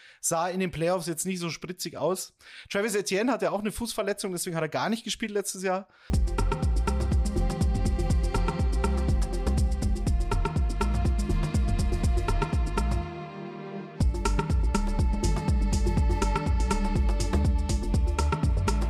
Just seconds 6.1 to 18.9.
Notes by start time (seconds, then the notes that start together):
6.13 F1 F3 C4 G4, kick, shaker
6.27 djembe tone, shaker
6.38 F1, cross-stick, mid tom, shaker
6.52 cross-stick, low conga, shaker
6.63 kick, shaker
6.76 A#1, shaker
6.87 C2, cross-stick, high conga, shaker
7.00 mid tom, djembe slap, shaker
7.11 kick, djembe tone, shaker
7.25 high conga, shaker
7.36 F1, low conga, djembe bass, shaker
7.50 djembe slap, low conga, shaker
7.61 kick, high conga, shaker
7.75 F1, mid tom, shaker
7.85 kick, djembe tone, high conga, shaker
7.98 djembe tone, djembe bass, low conga, shaker
8.10 kick, shaker
8.23 djembe tone, djembe bass, shaker
8.34 F1, cross-stick, mid tom, shaker
8.48 cross-stick, low conga, shaker
8.59 kick, shaker
8.73 A#1, shaker
8.84 C2, cross-stick, high conga, shaker
8.97 djembe slap, shaker
9.08 F1, kick, high conga, djembe bass, low conga, shaker
9.22 djembe slap, shaker
9.33 djembe tone, shaker
9.47 C2, djembe slap, high conga, shaker
9.58 kick, shaker
9.71 shaker
9.82 F1, kick, mid tom, high conga, djembe tone, shaker
9.95 djembe tone, shaker
10.07 D#1 D#3 A#3 F4, kick, shaker
10.20 djembe tone, shaker
10.31 D#1, cross-stick, mid tom, shaker
10.45 cross-stick, low conga, shaker
10.56 kick, shaker
10.70 G1, shaker
10.81 A#1, cross-stick, high conga, shaker
10.94 mid tom, djembe slap, shaker
11.05 kick, djembe tone, shaker
11.18 high conga, shaker
11.29 D#1, djembe bass, low conga, shaker
11.43 djembe slap, low conga, shaker
11.54 kick, high conga, shaker
11.68 D#1, mid tom, shaker
11.79 kick, high conga, djembe tone, shaker
11.92 djembe tone, djembe bass, low conga, shaker
12.04 kick, shaker
12.17 djembe tone, djembe bass, shaker
12.28 D#1, cross-stick, mid tom, shaker
12.42 cross-stick, low conga, shaker
12.53 kick, shaker
12.66 G1, shaker
12.77 A#1, cross-stick, high conga, shaker
12.91 mid tom, djembe slap, shaker
13.02 swell
14.00 G1 G3 D4 A4, kick, shaker
14.14 djembe tone, shaker
14.25 G1, cross-stick, open hi-hat, shaker
14.38 cross-stick, low conga, shaker
14.50 kick, mid tom, shaker
14.63 A#1, shaker
14.74 D1, cross-stick, open hi-hat, high conga, shaker
14.87 djembe slap, shaker
14.99 kick, djembe tone, shaker
15.13 high conga, shaker
15.23 G1, open hi-hat, djembe bass, low conga, shaker
15.36 djembe slap, low conga, shaker
15.48 kick, high conga, shaker
15.61 G1, shaker
15.72 kick, open hi-hat, djembe tone, high conga, shaker
15.86 djembe tone, low conga, djembe bass, shaker
15.97 kick, shaker
16.10 djembe tone, djembe bass, shaker
16.22 G1, cross-stick, open hi-hat, shaker
16.35 cross-stick, low conga, shaker
16.46 kick, mid tom, shaker
16.60 A#1, open hi-hat, shaker
16.71 D1, cross-stick, open hi-hat, high conga, shaker
16.84 djembe slap, shaker
16.95 G1, kick, high conga, djembe bass, shaker
17.09 djembe slap, shaker
17.19 mid tom, open hi-hat, djembe tone, shaker
17.33 D2, djembe slap, high conga, shaker
17.45 kick, shaker
17.58 shaker
17.69 G1, kick, open hi-hat, high conga, djembe tone, shaker
17.82 F1, djembe tone, shaker
17.93 D2 D3 A3, kick, shaker
18.07 djembe tone, shaker
18.19 D2, cross-stick, open hi-hat, shaker
18.32 cross-stick, low conga, shaker
18.43 kick, mid tom, shaker
18.57 F#2, shaker
18.67 A1, cross-stick, open hi-hat, high conga, shaker
18.81 djembe slap, shaker